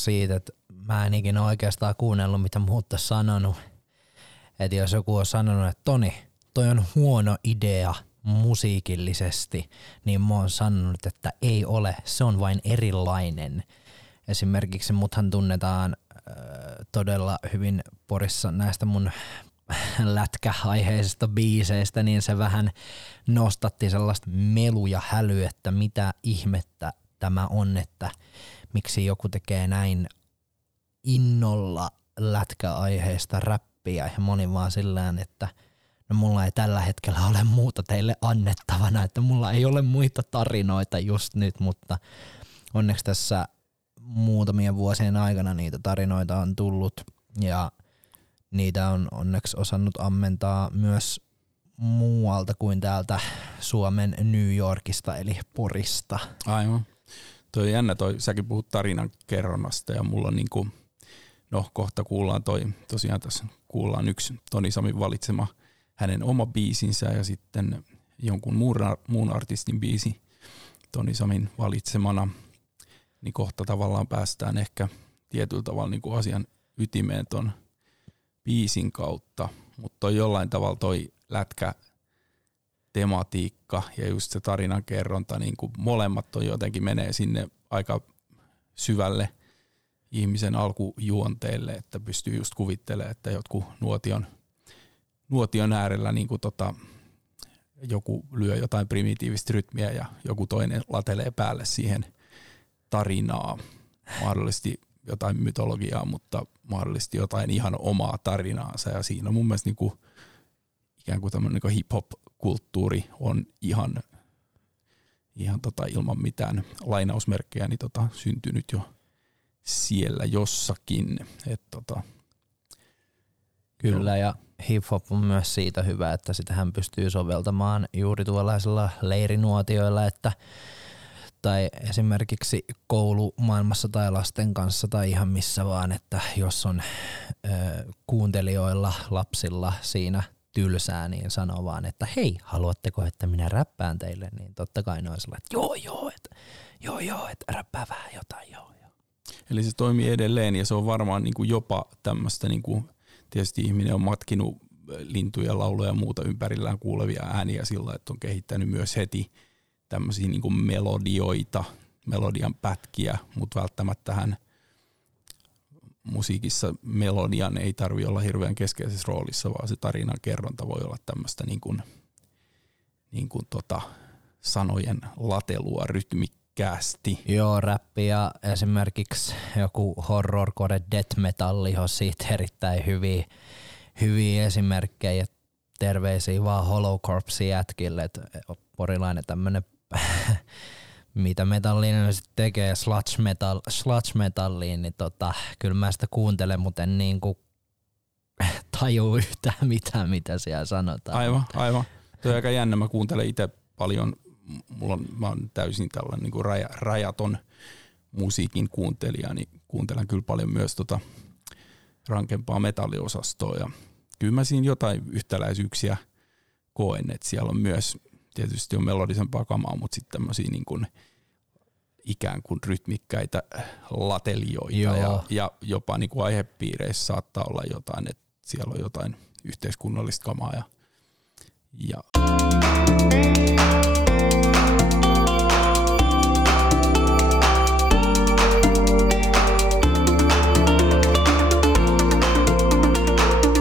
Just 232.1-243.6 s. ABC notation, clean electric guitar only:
X:1
M:4/4
L:1/16
Q:1/4=125
K:Dm
V:1 name="Clean electric guitar"
F4 E4 D4 D4 | C8 G2 F6 | G4 G4 A4 G4 | B8- B2 G6 |
A4 A3 B c3 d4 A | B4 c6 B6 |]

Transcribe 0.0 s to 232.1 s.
siitä, että mä en ikinä oikeastaan kuunnellut, mitä muut sanonut. Että jos joku on sanonut, että Toni, toi on huono idea musiikillisesti, niin mä oon sanonut, että ei ole, se on vain erilainen. Esimerkiksi muthan tunnetaan äh, todella hyvin Porissa näistä mun lätkäaiheisista biiseistä, niin se vähän nostatti sellaista melu ja hälyä, että mitä ihmettä tämä on, että miksi joku tekee näin innolla lätkäaiheista räppiä ja moni vaan sillään, että– no mulla ei tällä hetkellä ole muuta teille annettavana, että mulla ei ole muita tarinoita just nyt, mutta onneksi tässä muutamien vuosien aikana niitä tarinoita on tullut ja niitä on onneksi osannut ammentaa myös muualta kuin täältä Suomen New Yorkista eli Porista. Aivan. Toi on jännä, toi, säkin puhut tarinan kerronnasta ja mulla on niinku, no kohta kuullaan toi, tosiaan tässä kuullaan yksi Toni Samin valitsema– hänen oma biisinsä ja sitten jonkun muun, artistin biisi Toni Samin valitsemana, niin kohta tavallaan päästään ehkä tietyllä tavalla niin kuin asian ytimeen ton biisin kautta, mutta jollain tavalla toi lätkä tematiikka ja just se tarinan kerronta, niin kuin molemmat on jotenkin menee sinne aika syvälle ihmisen alkujuonteelle, että pystyy just kuvittelemaan, että jotkut nuotion, nuotion äärellä niin kuin tota, joku lyö jotain primitiivistä rytmiä ja joku toinen latelee päälle siihen tarinaa, mahdollisesti jotain mytologiaa, mutta mahdollisesti jotain ihan omaa tarinaansa ja siinä mun mielestä niin kuin, ikään kuin tämmöinen niin hip-hop-kulttuuri on ihan, ihan tota, ilman mitään lainausmerkkejä niin tota, syntynyt jo siellä jossakin. Et, tota, Kyllä, ja hip-hop on myös siitä hyvä, että sitä hän pystyy soveltamaan juuri tuollaisilla leirinuotioilla, että tai esimerkiksi koulumaailmassa tai lasten kanssa tai ihan missä vaan, että jos on ö, kuuntelijoilla, lapsilla siinä tylsää, niin sanoo vaan, että hei, haluatteko, että minä räppään teille, niin totta kai ne on että joo, joo, että joo, joo, että räppää vähän jotain, joo, joo. Eli se toimii edelleen ja se on varmaan niin kuin jopa tämmöistä, niin kuin, tietysti ihminen on matkinut lintuja, lauluja ja muuta ympärillään kuulevia ääniä sillä, että on kehittänyt myös heti tämmöisiä niin kuin melodioita, melodian pätkiä, mutta välttämättä hän musiikissa melodian ei tarvi olla hirveän keskeisessä roolissa, vaan se tarinan kerronta voi olla tämmöistä niin kuin, niin kuin tota sanojen latelua rytmikkäästi. Joo, räppi ja esimerkiksi joku horrorcore death metalli on siitä erittäin hyviä, hyviä esimerkkejä. Terveisiä vaan Hollow Corpse jätkille, että porilainen tämmönen mitä metallinen sitten tekee sludge, metal, sludge metalliin, niin tota, kyllä mä sitä kuuntelen, mutta en niin kuin tajuu yhtään mitään, mitä siellä sanotaan. Aivan, aivan. Tuo on aika jännä. Mä kuuntelen itse paljon, mulla on, mä oon täysin tällainen niin kuin raja, rajaton musiikin kuuntelija, niin kuuntelen kyllä paljon myös tota rankempaa metalliosastoa. Ja kyllä mä siinä jotain yhtäläisyyksiä koen, että siellä on myös tietysti on melodisempaa kamaa, mutta sitten tämmöisiä niin kuin ikään kuin rytmikkäitä latelioita ja, ja jopa niin kuin aihepiireissä saattaa olla jotain, että siellä on jotain yhteiskunnallista kamaa ja, ja